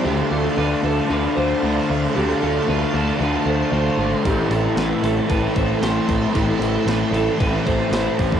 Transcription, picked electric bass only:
X:1
M:4/4
L:1/8
Q:1/4=114
K:Ddor
V:1 name="Picked electric bass" clef=bass
D,, D,, D,, D,, D,, D,, D,, D,, | D,, D,, D,, D,, D,, D,, D,, _A,,, | A,,, A,,, A,,, A,,, A,,, A,,, A,,, A,,, | A,,, A,,, A,,, A,,, A,,, A,,, A,,, A,,, |]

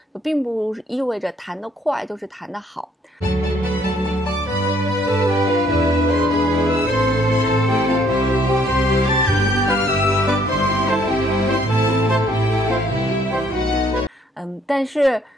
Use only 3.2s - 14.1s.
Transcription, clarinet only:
X:1
M:6/8
L:1/8
Q:3/8=100
K:Dlyd
V:1 name="Clarinet"
z2 B A2 d | [K:Gmix] B2 B A G F | E2 c B2 e | c2 c A G F |
E2 G c2 a | g2 f e2 d | c2 A G2 c | A2 A G2 F |
E2 G ^D3 |]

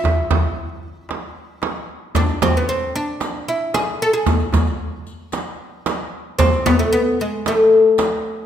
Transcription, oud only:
X:1
M:4/4
L:1/16
Q:1/4=113
K:none
V:1 name="Oud"
E12- E2 z2 | D2 C B, C2 D4 E2 ^G2 A G- | ^G12- G2 z2 | C2 B, A, B,2 ^G,2 A,8 |]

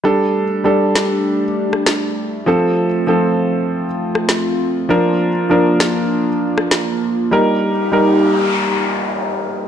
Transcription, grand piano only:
X:1
M:4/4
L:1/16
Q:"Swing 16ths" 1/4=99
K:Gm
V:1 name="Grand piano"
[G,DA]2 z2 [G,DA]4- [G,DA] z6 z | [F,CA]2 z2 [F,CA]4- [F,CA] z6 z | [F,DB]2 z2 [F,DB]4- [F,DB] z6 z | [G,EB]2 z2 [G,EB]4- [G,EB] z6 z |]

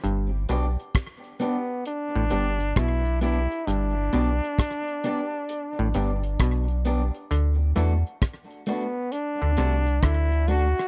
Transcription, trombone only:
X:1
M:4/4
L:1/8
Q:"Swing 16ths" 1/4=66
K:G
V:1 name="Trombone"
z3 B, D2 E E | D6- D z | z3 B, D2 E F |]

